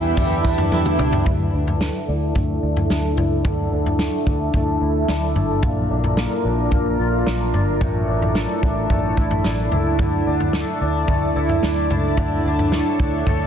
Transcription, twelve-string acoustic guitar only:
Already playing: E2 G3 D4 E4
0.17 G3
0.45 D4
0.72 E4
0.99 D4
1.26 D3
1.54 D4
1.81 A3
2.08 D4
2.36 A3
2.63 E4
2.90 D4
3.17 E4
3.45 D3
3.72 D4
3.99 A3
4.27 D4
4.54 A3
4.82 E4
5.09 D4
5.36 E4
5.63 A#2
5.90 D4
6.18 A#3
6.44 D4
6.72 A#3
6.99 F4
7.26 D4
7.54 F4
7.81 A2
8.08 D4
8.35 A3
8.63 D4
8.90 A3
9.17 E4
9.45 D4
9.72 E4
9.99 D3
10.27 D4
10.54 A3
10.81 D4
11.09 A3
11.36 E4
11.63 D4
11.91 E4
12.18 D3
12.46 D4
12.73 A3
12.99 D4
13.27 A3

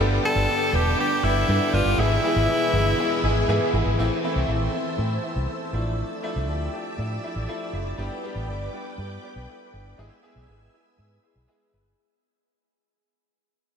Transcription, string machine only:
Already playing: B4 D5 G5 D6
1.98 E5 G#5 E6
3.99 C5 E5 A5 E6
5.73 D5 E5
7.97 B4 G5 D6
9.98 E5 G#5 E6

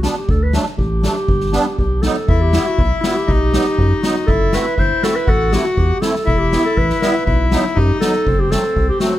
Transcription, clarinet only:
0.03 F#4
0.18 G4
0.31 A4
0.43 B4
0.78 G4
1.79 G4
2.02 A4
2.42 G4
2.67 F#4
2.80 E4
3.02 G4
4.02 F#4
4.27 A4
4.55 B4
4.80 C5
5.04 A4
5.16 B4
5.29 A4
5.53 G4
5.64 F#4
5.78 G4
6.02 A4
6.39 G4
6.66 A4
6.78 B4
7.01 B4
7.76 G4
8.01 A4
8.40 G4
8.51 A4
8.89 G4
9.01 F#4

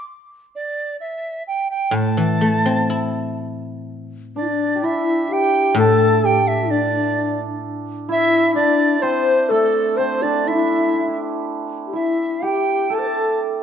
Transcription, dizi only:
0.55 D5
1.00 E5
1.47 G5
1.70 G5
1.95 A5
4.36 D5
4.84 E5
5.32 G5
5.78 A5
6.25 G5
6.47 E5
6.70 D5
8.11 E5
8.55 D5
9.02 C5
9.50 A4
9.97 C5
10.22 D5
10.47 E5
11.94 E5
12.45 G5
12.94 A5

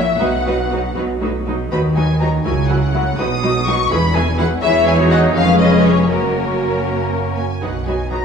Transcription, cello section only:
Already playing: A#2
0.21 B2
0.96 B2
1.21 A2
1.46 B2
1.72 D#3
2.46 C#3
3.19 B2
3.91 E2
4.62 E2
5.35 F2
6.09 F#2
7.62 B2

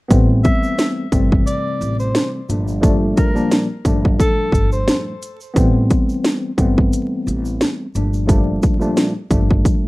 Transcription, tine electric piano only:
0.08 E3 G3 A3 B3 C4
1.12 C3 E3 G3 A3 C4
2.49 A#2 F3 G3 A3 D4
2.80 A#2 F3 G3 A3 D4
3.34 A#2 F3 G3 A#3 D4
3.85 A#2 F3 G3 A3 D4
5.54 E3 G3 A3 B3 C4
6.58 E3 G3 A3 B3 C4
7.95 A#2 F3 G3 A3 D4
8.26 A#2 F3 G3 A3 D4
8.79 A#2 F3 G3 A3 D4
9.30 A#2 F3 G3 A3 D4

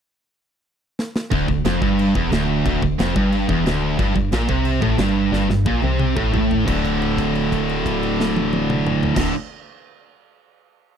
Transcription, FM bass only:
1.31 D1
1.48 D1
1.65 F1
1.82 G1
2.15 E1
2.31 D1
2.66 D1
2.82 D1
3.00 F1
3.16 G1
3.49 E1
3.66 D1
3.99 G1
4.16 G1
4.33 A#1
4.49 C2
4.82 A1
4.99 G1
5.32 G1
5.49 G1
5.66 A#1
5.83 C2
6.17 A1
6.33 A1
6.68 D1
9.17 D1

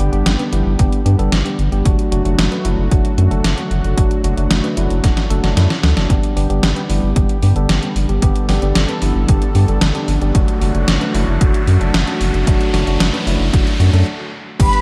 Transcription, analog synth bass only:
0.13 G1
0.26 G1
0.53 G1
0.66 G1
0.79 G1
1.06 G2
1.19 G1
1.32 G1
1.59 G1
1.72 G1
1.85 F#1
2.12 F#1
2.25 F#1
2.38 F#1
2.65 F#1
2.78 F#1
2.91 F#1
3.18 F#2
3.31 F#1
3.44 F#1
3.71 F#1
3.84 F#1
3.98 F#1
4.24 F#1
4.37 F#1
4.51 F#1
4.77 F#1
4.90 F#1
5.04 E1
5.30 F#1
5.44 F#1
5.57 F#2
5.83 D2
5.97 F#1
6.10 G1
6.36 G1
6.50 G1
6.63 G1
6.89 G1
7.03 G1
7.16 G1
7.43 G2
7.56 G1
7.69 G1
7.96 G1
8.09 G1
8.22 G1
8.49 G1
8.62 G1
8.76 G1
9.02 G1
9.15 G1
9.29 G1
9.55 G2
9.68 G1
9.82 G1
10.08 G1
10.22 G1
10.35 F#1
10.61 F#1
10.75 F#1
10.88 F#1
11.14 F#1
11.28 F#1
11.41 F#1
11.68 F#2
11.81 F#1
11.94 F#1
12.21 F#1
12.34 F#1
12.47 F#1
12.74 F#1
12.87 F#1
13.00 F#1
13.27 F#1
13.40 F#1
13.53 F#1
13.80 F#2
13.93 F#2
14.60 G1

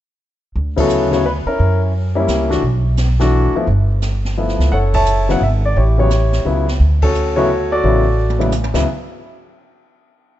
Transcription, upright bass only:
0.56 D2
1.46 muted upright bass stroke
1.59 F#2
2.28 C#2
2.62 B1
3.54 muted upright bass stroke
3.67 G1
4.59 C#2
4.72 F#1
5.40 G#1
5.76 A1
6.45 C#2
6.80 D2
7.83 A1
8.74 D2

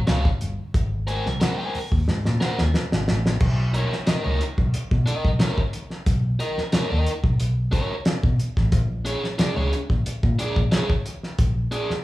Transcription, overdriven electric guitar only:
0.07 F#4 C#5 F5
1.07 A#4 C5 G#5
1.40 A#4 C5 F#5
1.58 A#4 C5 G#5
2.40 A#4 C5 F#5
3.74 D#4 A#4 C#5
4.07 D#4 A#4 D#5
4.24 D#4 A#4 C#5
5.06 D#4 A#4 D#5
5.39 D#4 A#4 C#5
6.39 D#4 A#4 D#5
6.72 D#4 A#4 C#5
6.90 D#4 A#4 D#5
7.71 D#4 A#4 C#5
9.05 D4 G#4 C#5
9.38 D4 G#4 D5
9.56 D4 G#4 C#5
10.39 D4 G#4 D5
10.72 D4 G#4 C#5
11.71 D4 G#4 D5

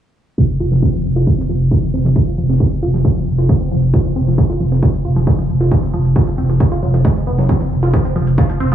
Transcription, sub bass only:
0.60 F1
0.72 F1
1.05 F1
1.16 F1
1.49 F1
1.61 F1
1.94 F1
2.05 F1
2.38 F1
2.49 F1
2.82 F1
2.94 F1
3.27 F1
3.38 F1
3.71 F1
3.83 F1
4.16 F1
4.27 F1
4.60 F1
4.72 F1
5.05 F1
5.16 F1
5.49 F1
5.61 F1
5.94 F1
6.05 F1
6.38 F1
6.50 F1
6.82 F1
6.94 F1
7.27 F1
7.38 F1
7.71 F1
7.83 F1
8.16 F1
8.27 F1
8.60 F1
8.72 F1

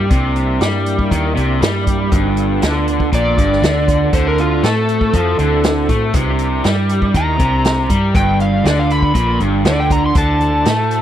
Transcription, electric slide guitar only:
3.15 D5
4.14 C5
4.27 A#4
4.40 F4
4.64 A4
7.17 A#5
8.16 G5
8.42 F5
8.66 D5
8.80 F5
8.91 B5
9.66 D5
9.80 G5
9.92 A#5
10.06 C6
10.18 A5

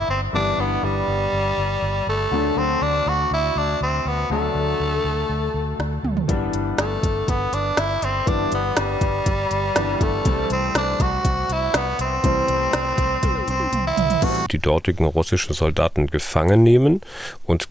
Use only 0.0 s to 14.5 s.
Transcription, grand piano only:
Already playing: E3 G3 B3 D4
0.33 E3 G3 B3 D4
2.31 D3 F#3 A3 D4
4.30 D3 F#3 A3 D4
6.28 E3 G3 B3 D4
8.26 E3 G3 B3 D4
9.76 E3 G3 B3 D4
10.25 E3 G3 A3 C4
12.23 E3 G3 A3 C4
14.22 E3 G3 A3 B3
14.29 C4

